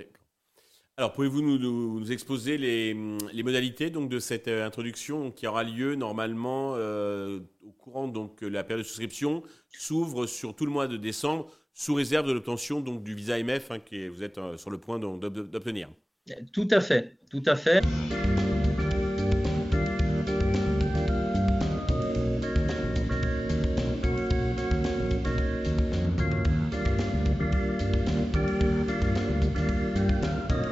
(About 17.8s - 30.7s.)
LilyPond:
<<
  \new Staff \with { instrumentName = "Tonewheel organ" } { \time 4/4 \key ees \major \tempo 4 = 112 r1 | r4. g''8 f''4 ees''4 | r1 | r1 |
r1 | r2 r8 g''8 f''8 dis''8 | }
  \new Staff \with { instrumentName = "Tonewheel organ" } { \time 4/4 \key ees \major r8 <g bes d' f'>4 r16 <g bes d' g'>4. r16 <g bes d' f'>8~ | <g bes d' f'>8 <g bes d' g'>4 r16 <g bes d' f'>4. r16 <fis ais cis' dis'>8~ | <fis ais cis' dis'>8 <fis ais cis' dis'>4 r16 <fis ais cis' dis'>4. r16 <fis ais cis' fis'>8~ | <fis ais cis' fis'>8 <fis ais cis' fis'>4 r16 <fis ais cis' dis'>4. r16 <fis ais cis' f'>8 |
r8 <g bes d' f'>4 r16 <g bes d' f'>4. r16 <g bes d' g'>8~ | <g bes d' g'>8 <g bes d' f'>4 r16 <g bes d' f'>4. r16 <fis ais cis' dis'>8 | }
  \new Staff \with { instrumentName = "Fretless electric bass" } { \clef bass \time 4/4 \key ees \major ees,8 r16 g,16 r16 d,8 ees,16 r8 g,16 r16 ees,16 r16 ees,16 r16 | ees,8 r16 g,16 r16 d,8 ees,16 r8 g,16 r16 ees,16 r16 b,,16 r16 | b,,8 r16 dis,16 r16 ais,,8 b,,16 r8 dis,16 r16 b,,16 r16 b,,16 r16 | b,,8 r16 dis,16 r16 ais,,8 b,,16 r8 dis,16 r16 f,8 dis,8 |
ees,8 r16 g,16 r16 d,8 ees,16 r8 g,16 r16 ees,16 r16 ees,16 r16 | ees,8 r16 g,16 r16 d,8 ees,16 r8 g,16 r16 ees,16 r16 b,,16 r16 | }
  \new DrumStaff \with { instrumentName = "Drums" } \drummode { \time 4/4 <cymc bd>8 <hhp cymr sn>16 <bd cymr sn>16 <cymr sn>8 <hhp bd cymr>16 sn16 <bd cymr>8 <hhp cymr>16 <bd cymr>16 <cymr sn>8 <hhp bd cymr>16 cymr16 | <bd cymr>8 <hhp cymr sn>16 <bd cymr>16 <cymr sn>8 <hhp bd cymr>16 <cymr sn>16 <bd cymr>8 <hhp cymr>16 <bd cymr>16 <cymr sn>8 <hhp bd cymr>16 cymr16 | cymr8 <hhp cymr>16 <bd cymr sn>16 <cymr sn>8 <hhp bd cymr>16 sn16 <bd cymr>8 <hhp cymr>16 <bd cymr>16 <cymr sn>8 <hhp bd cymr>16 cymr16 | <bd cymr>8 <hhp cymr sn>16 <bd cymr sn>16 <cymr sn>8 <hhp bd cymr>16 <cymr sn>16 <bd cymr>8 <hhp cymr>16 <bd cymr>16 sn16 tommh16 <hhp toml>16 tomfh16 |
<bd cymr>8 <hhp cymr sn>16 <bd cymr sn>16 <cymr sn>8 <hhp bd cymr>8 <bd cymr>8 <hhp cymr>16 <bd cymr>16 <cymr sn>8 <hhp bd cymr>16 cymr16 | <bd cymr>8 <hhp cymr>16 <bd cymr sn>16 <cymr sn>8 <hhp bd cymr>16 <cymr sn>16 <bd cymr>8 <hhp cymr>16 <bd cymr>16 <cymr sn>8 <hhp bd cymr>16 cymr16 | }
>>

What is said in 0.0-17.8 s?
Alors, pouvez-vous nous, exposer les, modalités donc de cette euh, introduction qui aura lieu normalement euh, au courant donc la période de souscription s'ouvre sur tout le mois de décembre sous réserve de l'obtention donc du visa MF hein, que vous êtes euh, sur le point d'obtenir. Tout à fait, tout à fait.